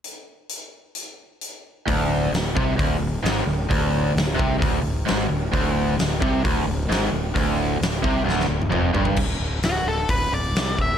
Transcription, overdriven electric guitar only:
\new Staff \with { instrumentName = "Overdriven electric guitar" } { \clef bass \time 4/4 \key c \lydian \tempo 4 = 131 r1 | d,4 d,8 c8 d,8 d,8 aes,8 d,8 | d,4 d,8 c8 d,8 d,8 aes,8 d,8 | d,4 d,8 c8 d,8 d,8 aes,8 d,8 |
d,4 d,8 c8 d,8 d,8 f,8 g,8 | r1 | }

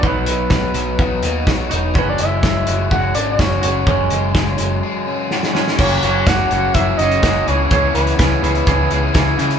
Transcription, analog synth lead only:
\new Staff \with { instrumentName = "Analog synth lead" } { \time 4/4 \key fis \mixolydian \tempo 4 = 125 b'2. r4 | b'16 d''16 e''4. fis''8 d''8 cis''4~ | cis''2 r2 | cis''8 cis''8 fis''8 fis''8 e''8 dis''4 cis''8 |
cis''8 b'2. r8 | }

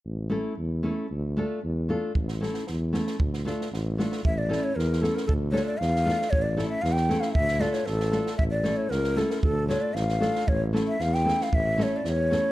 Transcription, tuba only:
\new Staff \with { instrumentName = "Tuba" } { \clef bass \time 2/4 \tempo 4 = 115 a,,4 e,4 | d,4 e,4 | a,,4 e,4 | d,4 a,,4 |
a,,4 e,4 | d,4 e,4 | a,,4 e,4 | d,4 a,,4 |
a,,4 cis,4 | d,4 a,,4 | a,,4 e,4 | a,,4 e,4 | }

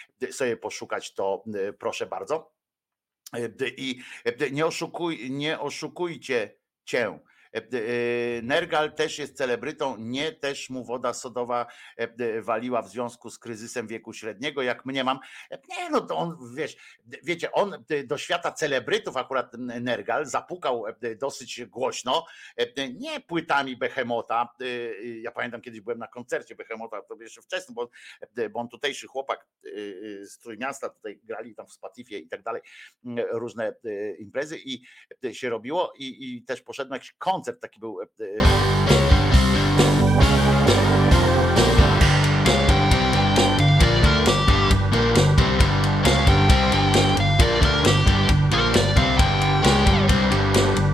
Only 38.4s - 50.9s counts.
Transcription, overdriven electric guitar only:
\new Staff \with { instrumentName = "Overdriven electric guitar" } { \clef bass \time 4/4 \key g \major \tempo 4 = 134 <g, d g>4 <cis aes cis'>8 <g, d g>8 <c g c'>8 <g, d g>4 <g, d>8 | <cis gis cis'>4 <g, d g>4 <f, c f>4 <bes, f bes>8 <g, d g>8 | <g, d g>4 <cis aes cis'>8 <g, d g>8 <c g c'>8 <g, d g>4 <g, d>8 | <bes, f bes>8 <d a d'>8 <g, d>8 <g, d g>8 <g, d>8 <bes, f bes>8 <g, d>8 <c g c'>8 |
<g, d g>4 <cis aes cis'>8 <g, d g>8 <c g c'>8 <g, d g>4 <g, d>8 | <bes, f bes>8 <d a d'>8 <g, d>8 <g, d g>8 <g, d>8 <bes, f bes>8 <g, d>8 <c g c'>8 | <g, d g>4 <cis aes cis'>8 <g, d g>8 <c g c'>8 <g, d g>4 <g, d>8 | }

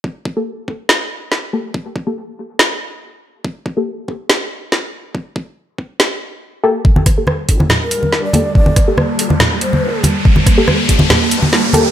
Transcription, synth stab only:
\new Staff \with { instrumentName = "Synth stab" } { \time 4/4 \key g \minor \tempo 4 = 141 r8. <bes g' a'>16 r2 r8 <bes g' a'>16 r16 | r8. <bes g' a'>16 r2. | r8. <bes g' a'>16 r2. | r2. r8 <bes g' a'>16 r16 |
r8. <bes g' a'>16 r2 r8 <bes g' a'>16 r16 | r8. <bes g' a'>16 r2. | r8. <bes g' a'>16 r2 r8 <bes g' a'>16 r16 | }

